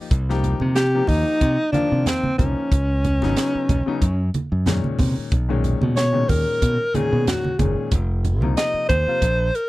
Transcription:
Already playing: grand piano F3 A#3 D#4 G4
0.11 fingered electric bass C2, kick, closed hi-hat
0.29 grand piano F3 A#3 D#4 G4, snare
0.43 closed hi-hat, low conga
0.60 fingered electric bass C3, high conga
0.76 alto saxophone G4, snare, closed hi-hat
0.95 grand piano F3 A#3 D#4 G4
1.07 fingered electric bass D#2, alto saxophone D#4, kick, open hi-hat, low conga
1.41 fingered electric bass C3, kick, closed hi-hat
1.72 grand piano D#3 F3 A#3 F4, alto saxophone D4, muted fingered electric bass stroke, closed hi-hat, high conga
1.92 fingered electric bass C3
2.06 alto saxophone C4, snare, closed hi-hat, low conga
2.23 muted fingered electric bass stroke, high conga
2.38 fingered electric bass C2, grand piano F3 A#3 D#4 A#4, alto saxophone C#4, kick, closed hi-hat, high conga, low conga
2.71 fingered electric bass C#2, kick, closed hi-hat
3.05 closed hi-hat, low conga
3.22 fingered electric bass G#1, grand piano C#3 F#3 B3 D#4, snare, high conga
3.36 snare, closed hi-hat
3.55 muted fingered electric bass stroke
3.69 fingered electric bass B1, kick, closed hi-hat, high conga, low conga
3.86 grand piano C#3 F#3 B3 D#4
4.02 fingered electric bass F#2, kick, closed hi-hat
4.34 closed hi-hat, high conga
4.52 fingered electric bass F#2
4.66 grand piano A#2 D#3 G#3 C#4, snare, closed hi-hat, low conga
4.84 high conga
4.99 fingered electric bass C3, kick, open hi-hat, high conga, low conga
5.18 muted fingered electric bass stroke
5.32 fingered electric bass B1, kick, closed hi-hat
5.49 grand piano A#2 D#3 G#3 C#4
5.64 closed hi-hat, low conga
5.82 fingered electric bass B2, high conga
5.96 alto saxophone C#5, snare, closed hi-hat
6.13 grand piano A#2 D#3 G#3 C#4
6.29 fingered electric bass D#2, alto saxophone A#4, kick, open hi-hat, low conga
6.62 fingered electric bass B2, kick, closed hi-hat
6.94 grand piano A#2 D#3 G#3 C#4, alto saxophone G#4, muted fingered electric bass stroke, closed hi-hat, high conga
7.13 fingered electric bass B2
7.27 alto saxophone F#4, snare, closed hi-hat, low conga
7.44 muted fingered electric bass stroke, high conga
7.59 fingered electric bass F#1, grand piano A#2 D#3 G#3 C#4, alto saxophone G#4, kick, closed hi-hat, high conga, low conga
7.91 fingered electric bass F1, kick, closed hi-hat
8.25 closed hi-hat, low conga
8.41 fingered electric bass C2, grand piano C3 F3 A#3 D#4, high conga
8.57 alto saxophone D#5, snare, closed hi-hat
8.74 muted fingered electric bass stroke
8.89 fingered electric bass D#2, alto saxophone C5, kick, closed hi-hat, low conga
9.06 grand piano C3 F3 A#3 F4, muted fingered electric bass stroke
9.22 fingered electric bass A#1, kick, closed hi-hat
9.55 alto saxophone A#4, closed hi-hat

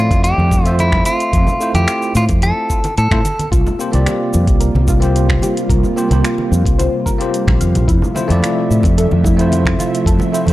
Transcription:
Already playing: tine electric piano F3 A3 C4 E4 D5
0.00 clean electric guitar F4
0.11 fretless electric bass F2, kick, closed hi-hat, muted conga, cabasa
0.24 clean electric guitar G4, closed hi-hat, cabasa
0.38 fretless electric bass F2, muted conga, high conga
0.51 kick, low conga, cabasa
0.64 tine electric piano A3 C4 F4 E5, clean electric guitar F4, closed hi-hat, cabasa
0.68 tine electric piano C5
0.79 clean electric guitar E4, closed hi-hat, muted conga, cabasa
0.92 finger snap, kick, low conga
1.05 clean electric guitar F4, closed hi-hat, muted conga, cabasa
1.20 closed hi-hat, cabasa
1.33 fretless electric bass F2, kick, closed hi-hat, cabasa
1.47 muted conga, low conga, cabasa
1.60 tine electric piano A3 C4 E4 F4 C5, cabasa
1.74 fretless electric bass F2, tine electric piano A3 C4 E4 F4 C5, clean electric guitar G4, closed hi-hat, muted conga, high conga, cabasa
1.88 finger snap, closed hi-hat, cabasa
2.02 cabasa
2.15 fretless electric bass A2, clean electric guitar F4, closed hi-hat, muted conga, cabasa
2.29 fretless electric bass F2, kick, closed hi-hat, cabasa
2.42 clean electric guitar A4, closed hi-hat, muted conga, cabasa
2.70 kick, cabasa
2.84 closed hi-hat, muted conga, cabasa
2.97 fretless electric bass A2, clean electric guitar A4, closed hi-hat, cabasa
3.11 fretless electric bass A2, tine electric piano A3 C4 E4 F4 C5, finger snap, kick, muted conga, low conga
3.25 closed hi-hat, high conga, cabasa
3.39 closed hi-hat, high conga, cabasa
3.52 fretless electric bass C2, analog synth pad C3 G3 A#3 F4, synth pluck F4, kick, closed hi-hat, cabasa
3.66 muted conga, low conga, cabasa
3.79 tine electric piano A#3 C4 F4 G4 C5, cabasa
3.92 fretless electric bass C2, tine electric piano A#3 C4 F4 G4 D5, closed hi-hat, high conga, cabasa
4.06 synth pluck G4, finger snap, closed hi-hat, muted conga, cabasa
4.33 fretless electric bass F2, muted conga, cabasa
4.47 fretless electric bass C2, kick, closed hi-hat, cabasa
4.60 synth pluck A#4, closed hi-hat, cabasa
4.75 fretless electric bass C2, muted conga, high conga
4.88 synth pluck F4, kick, low conga, cabasa
5.00 tine electric piano A#3 C4 F4 G4 C5, closed hi-hat, muted conga, cabasa
5.16 closed hi-hat, cabasa
5.29 finger snap, kick, low conga
5.42 synth pluck G4, closed hi-hat, muted conga, cabasa
5.57 closed hi-hat, cabasa
5.69 fretless electric bass C2, synth pluck A#4, kick, closed hi-hat, muted conga, cabasa
5.83 low conga, cabasa
5.96 tine electric piano A#3 C4 F4 G4 C5, cabasa
6.09 fretless electric bass C2, tine electric piano A#3 C4 F4 G4 C5, closed hi-hat, muted conga, high conga, cabasa
6.24 synth pluck F4, finger snap, closed hi-hat, cabasa
6.38 muted conga
6.52 fretless electric bass F2, cabasa
6.65 fretless electric bass C2, kick, closed hi-hat, cabasa
6.78 synth pluck C5, closed hi-hat, muted conga, cabasa
7.06 synth pluck A#4, kick, muted conga, cabasa
7.18 tine electric piano A#3 C4 F4 G4 C5, closed hi-hat, cabasa
7.34 closed hi-hat, cabasa
7.47 fretless electric bass A#1, finger snap, kick, muted conga, low conga
7.61 fretless electric bass F2, synth pluck F5, closed hi-hat, high conga, cabasa
7.75 fretless electric bass A#1, closed hi-hat, muted conga, high conga, cabasa
7.87 fretless electric bass F2, analog synth pad F3 A3 E5, synth pluck E4, kick, closed hi-hat, cabasa
8.02 low conga, cabasa
8.15 tine electric piano A3 C4 E4 F4 C5, muted conga, cabasa
8.28 fretless electric bass F2, tine electric piano A3 C4 E4 F4 D5, closed hi-hat, high conga, cabasa
8.42 synth pluck F4, finger snap, closed hi-hat, muted conga, cabasa
8.71 fretless electric bass A2, cabasa
8.83 fretless electric bass F2, kick, closed hi-hat, muted conga, cabasa
8.98 synth pluck A4, closed hi-hat, cabasa
9.11 fretless electric bass F2, muted conga, high conga
9.24 synth pluck E4, kick, low conga, cabasa
9.37 tine electric piano A3 C4 E4 F4, closed hi-hat, cabasa
9.41 tine electric piano C5
9.52 closed hi-hat, muted conga, cabasa
9.66 finger snap, kick, low conga
9.79 synth pluck F4, closed hi-hat, muted conga, cabasa
9.95 closed hi-hat, cabasa
10.06 fretless electric bass F2, synth pluck A4, kick, closed hi-hat, cabasa
10.19 muted conga, low conga, cabasa
10.32 tine electric piano A3 C4 E4 F4 C5, closed hi-hat, cabasa
10.46 fretless electric bass F2, tine electric piano A3 C4 E4 F4, closed hi-hat, muted conga, high conga, cabasa

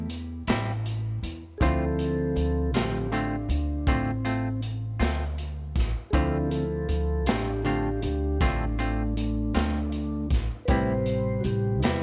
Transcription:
Already playing: upright bass E2, upright piano C4 G4 B4
0.10 closed hi-hat
0.47 upright bass A1, clean electric guitar G3 C4 E4, snare, closed hi-hat
0.86 closed hi-hat
1.23 upright bass E2, closed hi-hat
1.58 upright bass D2, tonewheel organ D3 F3 G#4, clean electric guitar D3, upright piano E4 F4, kick, closed hi-hat
1.62 clean electric guitar A3 C4 F4, tonewheel organ C4 A4, upright piano C5
1.99 closed hi-hat
2.36 upright bass D2, closed hi-hat
2.73 upright bass A1, tonewheel organ D3 F3 C4 G4, clean electric guitar A3 C4 F4, snare, closed hi-hat
3.12 clean electric guitar D3 A3 C4 F4, tonewheel organ D4, closed hi-hat
3.49 upright bass D2, tonewheel organ D4, closed hi-hat
3.87 upright bass A1, clean electric guitar D3 A3 C4 F4, tonewheel organ C4, kick, closed hi-hat
4.25 clean electric guitar A3 C4 F4, closed hi-hat
4.62 closed hi-hat
5.00 upright bass D2, clean electric guitar A3 C4 F4, snare, closed hi-hat
5.38 closed hi-hat
5.76 upright bass A1, kick, snare, closed hi-hat
6.10 upright bass D2, clean electric guitar D3 A3 C4, tonewheel organ D3 F3 D4 G#4, upright piano E4 F4, kick, closed hi-hat
6.15 tonewheel organ C4 A4, clean electric guitar F4, upright piano C5
6.51 tonewheel organ F3 A4, closed hi-hat
6.89 upright bass D2, tonewheel organ F3 A4, closed hi-hat
7.26 upright bass A1, clean electric guitar A3 C4 F4, tonewheel organ D4 G4, snare, closed hi-hat
7.64 clean electric guitar D3 A3 C4 F4, tonewheel organ D4 G4, closed hi-hat
8.02 upright bass D2, tonewheel organ D4 G4, closed hi-hat
8.40 upright bass A1, clean electric guitar D3 A3 C4 F4, tonewheel organ A3 D4, kick, snare, closed hi-hat
8.78 tonewheel organ A3 D4, clean electric guitar A3 C4 F4, closed hi-hat
9.17 tonewheel organ A3 D4, closed hi-hat
9.54 upright bass D2, tonewheel organ A3 D4, clean electric guitar A3 C4 F4, snare, closed hi-hat
9.92 closed hi-hat
10.30 upright bass A1, kick, snare, closed hi-hat
10.65 upright bass A1, tonewheel organ C3 G3 B4, upright piano C4 G4, kick, closed hi-hat
10.70 clean electric guitar A2 G3 C4 E4, upright piano B4, tonewheel organ C5
11.06 closed hi-hat
11.41 upright bass A1, tonewheel organ F#4, closed hi-hat
11.45 tonewheel organ G4
11.80 upright bass E2, tonewheel organ C3 G3 D#4 B4, clean electric guitar E4, closed hi-hat
11.84 clean electric guitar G3 C4, tonewheel organ E4, snare

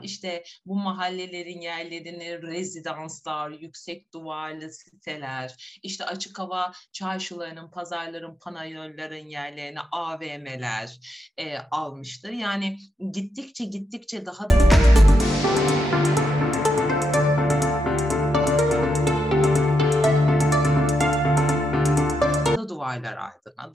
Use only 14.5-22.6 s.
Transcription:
Already playing: analog synth pad G3 A#3 D4 G4, synth pluck D5
14.60 analog synth bass D1, synth arpeggio sound D4, closed hi-hat, shaker
14.71 analog synth bass G1, synth arpeggio sound E4, synth pluck A#4, kick, clap, closed hi-hat, shaker
14.84 synth arpeggio sound D4, closed hi-hat, shaker
14.96 analog synth bass G1, synth arpeggio sound D4, synth pluck A4, open hi-hat, mid tom, high conga, shaker
15.08 synth arpeggio sound D4, closed hi-hat, shaker
15.20 analog synth pad D2 D3 F4 A5, grand piano D3 D4 F4 A4, closed hi-hat, crash, downlifter
15.44 grand piano D3 D4 F4 A4, synth pluck G4
15.57 grand piano D3 D4 F4 A4, closed hi-hat
15.68 grand piano D3 D4 F4 A4, closed hi-hat
15.93 grand piano D3 D4 F4 G4, synth pluck F4
16.05 closed hi-hat
16.17 grand piano D3 D4 F4 A4, synth pluck A4, closed hi-hat
16.41 grand piano D3 D4 F4 A4
16.53 grand piano D3 D4 F4 A4, closed hi-hat
16.65 synth pluck A4, closed hi-hat
16.78 grand piano D3 D4 F4 A4, closed hi-hat
16.89 grand piano D3 D4 F4 A4, synth pluck C5
17.02 closed hi-hat
17.14 grand piano D3 D4 F4 A4, synth pluck D5, closed hi-hat
17.38 grand piano D3 D4 F4 A4
17.50 grand piano D3 D4 F4 A4, closed hi-hat
17.62 grand piano D3 D4 F4 A4, closed hi-hat
17.86 grand piano D3 D4 F4 G4
17.99 closed hi-hat
18.10 grand piano D3 D4 F4 A4, closed hi-hat
18.34 grand piano D3 D4 F4 A4, synth pluck D5
18.47 grand piano D3 D4 F4 A4, closed hi-hat
18.59 synth pluck A#4, closed hi-hat
18.71 grand piano D3 D4 F4 A4, closed hi-hat
18.83 grand piano D3 D4 F4 A4
18.95 closed hi-hat
19.07 grand piano D3 D4 F4 A4, synth pluck A4, closed hi-hat
19.31 grand piano D3 D4 F4 A4, synth pluck G4
19.44 grand piano D3 D4 F4 A4, closed hi-hat
19.55 grand piano D3 D4 F4 A4, closed hi-hat
19.80 grand piano D3 D4 F4 G4, synth pluck A4
19.92 closed hi-hat
20.04 grand piano D3 D4 F4 A4, synth pluck E5, closed hi-hat
20.28 grand piano D3 D4 F4 A4
20.40 grand piano D3 D4 F4 A4, closed hi-hat
20.52 synth pluck D5, closed hi-hat
20.65 grand piano D3 D4 F4 A4, closed hi-hat
20.76 grand piano D3 D4 F4 A4
20.89 closed hi-hat
21.01 grand piano D3 D4 F4 A4, synth pluck F5, closed hi-hat
21.13 closed hi-hat
21.25 grand piano D3 D4 F4 A4
21.37 grand piano D3 D4 F4 A4, closed hi-hat
21.49 grand piano D3 D4 F4 A4, closed hi-hat
21.73 grand piano D3 D4 F4 G4
21.85 closed hi-hat
21.97 grand piano D3 D4 F4 A4, closed hi-hat
22.10 closed hi-hat
22.21 grand piano D3 D4 F4 C5, synth pluck D5
22.34 closed hi-hat
22.46 grand piano D3 D4 F4 A4, synth pluck A#4, closed hi-hat

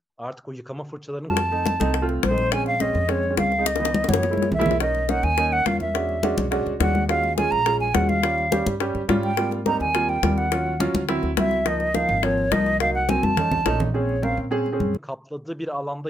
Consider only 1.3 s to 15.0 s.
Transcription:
Already playing: upright bass F2, flute A5
1.30 upright piano F4
1.37 high bongo, high conga
1.51 upright piano A3 C4 D#4, high conga
1.66 high bongo, high conga
1.80 upright bass C2, upright piano A3 C4 D#4, high bongo, high conga
1.94 high bongo, high conga
2.02 upright piano A3 C4 F4
2.09 high bongo, high conga
2.23 upright bass A#1, flute C5, high bongo, low bongo, high conga
2.30 upright piano A3 C4 D#4
2.38 high bongo, high conga
2.52 upright piano G#3 C4 C#4, flute G#5, high bongo, high conga
2.66 flute F5, high bongo, high conga
2.80 upright piano G#3 C4 C#4, flute D#5, high bongo, high conga
2.94 upright bass F2, high bongo, high conga
3.08 upright piano G#3 C4 C#4, flute C#5, high bongo, high conga
3.23 high conga
3.30 upright piano G#3 C4 C#4
3.37 upright bass C#2, flute F5, high bongo, low bongo, high conga
3.52 high bongo
3.58 upright piano G#3 C4 D#4
3.66 flute D#5, high bongo, high conga
3.76 upright piano E3, high bongo
3.80 upright piano B3 D#4, high conga
3.85 high bongo
3.94 high conga
4.04 upright piano E3, high bongo
4.09 upright bass F#2, upright piano B3 F#4, flute C#5, high conga
4.14 high bongo
4.23 low bongo, high conga
4.30 upright piano G#3 A#3 E4, low bongo
4.38 high conga
4.42 low bongo
4.52 upright bass B1, flute E5, low conga
4.59 upright piano G#3 A#3 E4, low bongo
4.66 low conga
4.71 low bongo
4.80 upright piano A#3 C#4 D#4, flute D#5, high bongo, high conga
4.95 high bongo, high conga
5.09 upright piano A#3 C#4 D#4, flute F#5, high bongo, high conga
5.23 upright bass D#2, flute G#5, high bongo, high conga
5.37 upright piano A#3 C#4 D#4, high bongo, high conga
5.52 flute F#5, high conga
5.65 upright bass E2, upright piano A#3 C#4 F4, flute F5, high bongo, low bongo, high conga
5.80 flute E5, high bongo, high conga
5.94 upright piano G#3 C#4 D4 F#4, high bongo, high conga
6.09 high conga
6.23 upright piano G#3 C#4 D4 F#4, high bongo, high conga
6.37 upright bass B1, high bongo, high conga
6.51 upright piano G#3 C#4 D4 F#4, high bongo, high conga
6.66 upright bass C#2, high bongo, high conga
6.80 upright bass D#2, upright piano G#3 C#4 D4 F#4, flute F#5, high bongo, low bongo, high conga
6.95 high bongo, high conga
7.08 upright piano G#3 C#4 F4 F#4, flute F5, high bongo, high conga
7.23 high bongo, high conga
7.37 upright piano G#3 C#4 F4 G#4, flute G#5, high bongo, high conga
7.51 upright bass A#1, flute A#5, high bongo, high conga
7.66 upright piano G#3 C#4 F4 G#4, high bongo, high conga
7.80 flute G#5, high conga
7.94 upright bass D#2, upright piano G#3 C#4 F4 F#4, flute F#5, high bongo, low bongo, high conga
8.09 flute F5, high bongo, high conga
8.22 upright piano G3 C#4 F4, high bongo, high conga
8.38 high conga
8.51 upright piano G3 C#4 G4, high bongo, high conga
8.66 upright bass G2, high bongo, high conga
8.80 upright piano G3 C#4 G4, high bongo, high conga
8.95 upright bass G2, high bongo, high conga
9.08 upright bass G#2, upright piano G3 C#4 F4, high bongo, low bongo, high conga
9.23 flute G5, high bongo
9.37 upright piano G3 A#3 C4 F4, high bongo, high conga
9.51 high bongo, high conga
9.66 upright piano G3 A#3 C4 D#4, flute A#5, high bongo, high conga
9.80 upright bass D#2, flute G#5, high bongo, high conga
9.94 upright piano G3 A#3 C4 F4, high bongo, high conga
10.09 flute G5, high conga
10.23 upright bass D#2, upright piano G3 A#3 C4 F4, high bongo, low bongo, high conga
10.38 flute F#5, high bongo
10.51 upright piano F#3 C#4 F4, high bongo
10.66 high conga
10.80 upright piano F#3 C#4 F4, high bongo, high conga
10.94 upright bass D2, high bongo, high conga
11.08 upright piano F#3 C4 E4, high bongo, high conga
11.23 upright bass D2, high bongo, high conga
11.37 upright bass C#2, upright piano F#3 C4 E4, flute E5, high bongo, low bongo, high conga
11.51 high bongo
11.65 upright piano F3 A#3 D#4, flute D#5, high bongo, high conga
11.80 high bongo, high conga
11.94 upright piano F3 A#3 D#4, flute F5, high bongo, high conga
12.09 upright bass G#1, high bongo, high conga
12.23 upright piano F3 A#3 C4, flute C#5, high bongo, high conga
12.38 high conga
12.52 upright bass C2, upright piano F3 A#3 D#4, flute D#5, high bongo, low bongo, high conga
12.66 high bongo
12.80 upright piano F#3 A#3 D#4, flute F5, high bongo
12.94 flute F#5, high conga
13.09 upright piano F#3 A#3 C4, flute G#5, high bongo, high conga
13.23 upright bass F2, flute A5, high bongo, high conga
13.37 upright piano A3 C#4 D#4, high bongo, low conga
13.51 upright bass C2, high bongo, low conga
13.65 upright bass A#1, upright piano A3 C#4 D#4, high bongo, low bongo
13.80 high bongo, low conga
13.94 upright piano C4 C#4 G#4, flute C#5, high conga
14.09 high conga
14.22 upright piano C4 C#4 A#4, flute F5, high conga
14.37 upright bass A#2, high conga
14.51 upright piano C4 C#4 G#4, high conga
14.66 high conga
14.72 upright piano C4 C#4 G#4
14.80 upright bass F#2, high conga
14.95 high conga

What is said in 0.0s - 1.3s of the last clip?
artık o yıkama fırçalarının